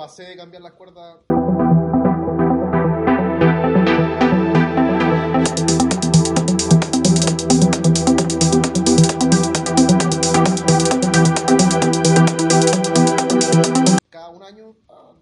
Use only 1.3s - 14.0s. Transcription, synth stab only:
1.59 E3 B3 G4
2.05 E3 B3 G4
2.39 E3 B3 G4
2.73 E3 B3 G4
3.07 E3 B3 G4
3.41 E3 B3 G4
3.86 E3 B3 G4
4.21 E3 B3 G4
4.55 E3 B3 G4
5.00 E3 B3 G4
5.68 E3 B3 G4
6.03 E3 B3 G4
6.36 E3 B3 G4
6.71 E3 B3 G4
7.05 E3 B3 G4
7.50 E3 B3 G4
7.84 E3 B3 G4
8.18 E3 B3 G4
8.52 E3 B3 G4
8.86 E3 B3 G4
9.32 E3 B3 G4
9.66 E3 B3 G4
10.00 E3 B3 G4
10.34 E3 B3 G4
10.68 E3 B3 G4
11.14 E3 B3 G4
11.48 E3 B3 G4
11.82 E3 B3 G4
12.16 E3 B3 G4
12.50 E3 B3 G4
12.96 E3 B3 G4
13.30 E3 B3 G4
13.64 E3 B3 G4

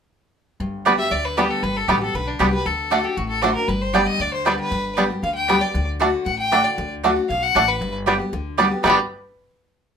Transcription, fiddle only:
0.98 E5
1.12 D5
1.25 B4
1.37 G4
1.51 A4
1.63 B4
1.77 A4
1.89 G4
2.03 A4
2.15 B4
2.28 D4
2.41 G4
2.53 B4
2.66 A4
3.04 G4
3.17 F#4
3.29 A4
3.42 C5
3.55 A#4
3.68 B4
3.82 C5
3.94 D5
4.07 D#5
4.21 D5
4.34 C5
4.47 B4
4.60 B4
5.23 F5
5.35 G5
5.61 D5
6.25 F#5
6.39 G5
6.64 D5
7.29 F5
7.43 F#5
7.68 B4
8.83 B4

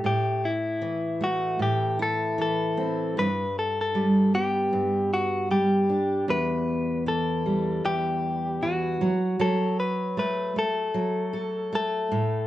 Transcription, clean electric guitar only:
0.06 G4
0.45 E4
1.24 F#4
1.62 G4
2.03 A4
2.42 A4
3.19 B4
3.59 A4
3.81 A4
4.35 G4
5.13 F#4
5.51 G4
6.30 B4
7.08 A4
7.86 G4
8.63 F#4
9.41 A4
9.80 B4
10.19 B4
10.59 A4
11.75 A4

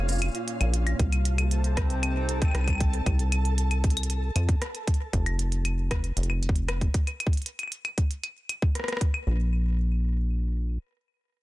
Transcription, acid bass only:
Already playing: F1
0.61 A#1
0.99 C2
2.55 C2
3.06 C2
4.36 F2
5.13 F1
6.17 F1
9.27 A#1

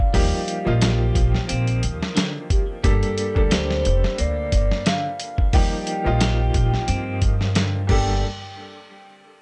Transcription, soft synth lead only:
Already playing: F5
2.51 G4
2.85 A4
3.52 C5
4.20 D5
4.86 F5
5.53 G5
7.90 G5

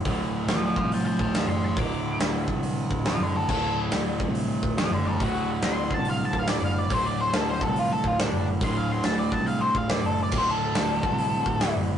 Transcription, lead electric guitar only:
0.49 C5 F5
0.66 C5 F5
0.78 C5 F5
0.94 F5 A5
1.06 F5 A5
1.21 F5 A5
1.35 A5 C6
1.49 A5 C6
1.64 A5 C6
1.79 D6
3.07 C5 F5
3.22 A4 D5
3.36 A4 C5
3.50 A4
4.78 C5 F5
4.92 A4 D5
5.08 A4 C5
5.24 F#4
5.64 C6
5.94 A5
6.10 F5
6.25 A5
6.39 F5
6.50 D5
6.65 F5
6.78 D5
6.94 C5
7.06 D5
7.21 C5
7.35 A4
7.50 C5
7.63 A4
7.79 F4
7.92 A4
8.07 F4
8.21 D4
8.64 C6
8.77 F5
8.92 C6
9.05 A5
9.19 D5
9.32 A5
9.46 F5
9.61 C5
9.77 F5
9.90 D5
10.06 A4
10.23 D5
10.38 C5
10.51 A4

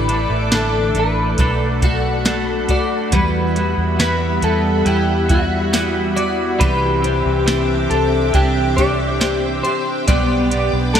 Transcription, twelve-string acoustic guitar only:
Already playing: E3 D4 A4
0.09 A3
0.52 D4
0.96 A3
1.39 A3
1.82 F#4
2.25 A3
2.69 F#4
3.12 G3
3.56 B3
3.99 E4
4.43 B3
4.87 E4
5.30 F#4
5.74 B3
6.17 F#4
6.61 E3 G4
7.04 C4
7.48 D4
7.91 C4
8.35 D4
8.78 G4
9.22 C4
9.65 G4
10.08 B3 G4
10.51 B3
10.95 D4

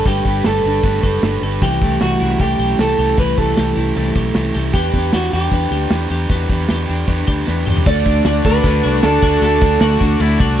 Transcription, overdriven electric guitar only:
0.05 G3 A3 D4 G4 B4
0.25 D4 G4 B4
0.44 A3 D4 G4 B4
0.65 D4 G4 B4
0.83 G3 A3 D4 G4 B4
1.03 D4 G4 B4
1.22 A3 D4 G4 B4
1.41 D4 G4 B4
1.62 C3 E3 A3 E4 G4
1.81 A3 E4 G4
2.00 E3 A3 E4 G4
2.19 A3 E4 G4
2.38 C3 E3 A3 E4 G4
2.58 A3 E4 G4
2.78 E3 A3 E4 G4
2.98 A3 E4 G4
3.17 C3 E3 A3 E4 G4
3.36 A3 E4 G4
3.57 E3 A3 E4 G4
3.77 A3 E4 G4
3.95 C3 E3 A3 E4 G4
4.15 A3 E4 G4
4.35 E3 A3 E4 G4
4.55 A3 E4 G4
4.74 E3 B3 D4 G4
4.93 B3 D4 G4
5.13 E3 B3 D4 G4
5.32 B3 D4 G4
5.52 E3 B3 D4 G4
5.72 B3 D4 G4
5.92 E3 B3 D4 G4
6.10 B3 D4 G4
6.30 E3 B3 D4 G4
6.49 B3 D4 G4
6.69 E3 B3 D4 G4
6.87 B3 D4 G4
7.07 E3 B3 D4 G4
7.27 B3 D4 G4
7.46 E3 B3 D4 G4
7.67 B3 D4 G4
7.85 D3 A3 D4 F#4
8.05 A3 D4 F#4
8.26 D3 A3 D4 F#4
8.44 A3 D4 F#4
8.63 D3 A3 D4 F#4
8.84 A3 D4 F#4
9.02 D3 A3 D4 F#4
9.22 A3 D4 F#4
9.42 D3 A3 D4 F#4
9.61 A3 D4 F#4
9.80 D3 A3 D4 F#4
10.01 A3 D4 F#4
10.20 D3 A3 D4 F#4
10.40 A3 D4 F#4

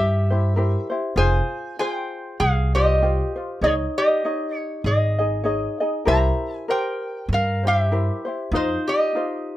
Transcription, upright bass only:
Already playing: G2
1.16 F1
2.40 C2
3.61 C#2
4.84 G#1
6.07 C2
7.29 G2
8.52 F2

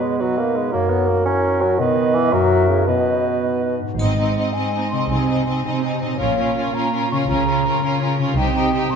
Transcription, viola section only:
4.00 C4
4.18 C4
4.38 C4
4.56 C4
4.75 C4
4.93 C4
5.12 C4
5.30 C4
5.48 C4
5.66 C4
5.84 C4
6.02 C4
6.19 C#4
6.38 C#4
6.56 C#4
6.75 C#4
6.92 C#4
7.11 C#4
7.30 C#4
7.47 C#4
7.66 C#4
7.84 C#4
8.01 C#4
8.19 C#4
8.37 D#4
8.56 D#4
8.74 D#4
8.92 D#4

